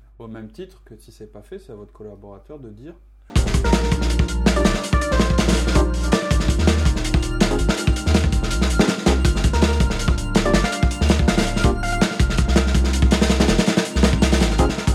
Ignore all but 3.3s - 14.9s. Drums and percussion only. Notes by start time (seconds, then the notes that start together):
3.36 kick, closed hi-hat
3.46 snare
3.54 kick, closed hi-hat
3.64 snare
3.72 snare, closed hi-hat
3.83 snare
3.91 kick, closed hi-hat
4.01 snare
4.10 closed hi-hat
4.19 kick
4.28 closed hi-hat
4.46 snare, closed hi-hat
4.56 closed hi-hat
4.65 snare, closed hi-hat
4.74 snare
4.84 closed hi-hat
4.93 kick
5.01 closed hi-hat
5.11 snare
5.19 snare, closed hi-hat
5.30 kick
5.38 snare, closed hi-hat
5.48 snare, closed hi-hat
5.52 snare, closed hi-hat
5.57 closed hi-hat
5.67 snare
5.75 kick, closed hi-hat
5.94 open hi-hat
6.04 closed hi-hat
6.12 snare, closed hi-hat
6.22 snare
6.31 kick, closed hi-hat
6.40 snare
6.48 kick, closed hi-hat
6.58 snare
6.67 snare, closed hi-hat
6.77 snare
6.85 kick, closed hi-hat
6.96 snare
7.04 closed hi-hat
7.14 kick
7.22 closed hi-hat
7.40 snare, closed hi-hat
7.51 closed hi-hat
7.59 closed hi-hat
7.69 snare
7.77 closed hi-hat
7.87 kick
7.96 closed hi-hat
8.06 snare
8.14 snare, closed hi-hat
8.24 kick
8.32 kick, closed hi-hat
8.43 snare
8.51 closed hi-hat
8.61 snare
8.70 closed hi-hat
8.79 snare
8.88 snare, closed hi-hat
8.97 snare
9.06 snare, closed hi-hat
9.25 kick, closed hi-hat
9.35 snare
9.44 kick, closed hi-hat
9.53 snare
9.62 snare, closed hi-hat
9.71 snare
9.80 kick, closed hi-hat
9.90 snare
9.99 closed hi-hat
10.08 kick
10.18 closed hi-hat
10.35 snare, closed hi-hat
10.45 closed hi-hat
10.53 snare, closed hi-hat
10.63 snare
10.72 closed hi-hat
10.83 kick
10.91 closed hi-hat
11.01 snare
11.09 snare, closed hi-hat
11.19 kick
11.28 snare, closed hi-hat
11.37 snare, closed hi-hat
11.41 snare, closed hi-hat
11.47 closed hi-hat
11.56 snare
11.64 kick, closed hi-hat
11.83 open hi-hat
11.92 closed hi-hat
12.01 snare, closed hi-hat
12.11 snare
12.20 kick, closed hi-hat
12.29 snare
12.37 kick, closed hi-hat
12.48 snare
12.56 snare, closed hi-hat
12.66 snare
12.74 kick, closed hi-hat
12.84 snare
12.93 closed hi-hat
13.02 kick
13.11 snare, closed hi-hat
13.21 snare, closed hi-hat
13.29 snare, closed hi-hat
13.40 snare, closed hi-hat
13.48 snare, closed hi-hat
13.58 snare, closed hi-hat
13.66 snare, closed hi-hat
13.77 snare, closed hi-hat
13.85 closed hi-hat
13.95 snare
14.03 snare, closed hi-hat
14.13 kick
14.22 snare, closed hi-hat
14.32 snare, closed hi-hat
14.40 snare, closed hi-hat
14.50 snare
14.58 kick, closed hi-hat
14.69 snare
14.77 snare
14.87 kick, closed hi-hat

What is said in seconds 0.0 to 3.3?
Au même titre que si c'est pas fait, c'est à votre collaborateur de dire Je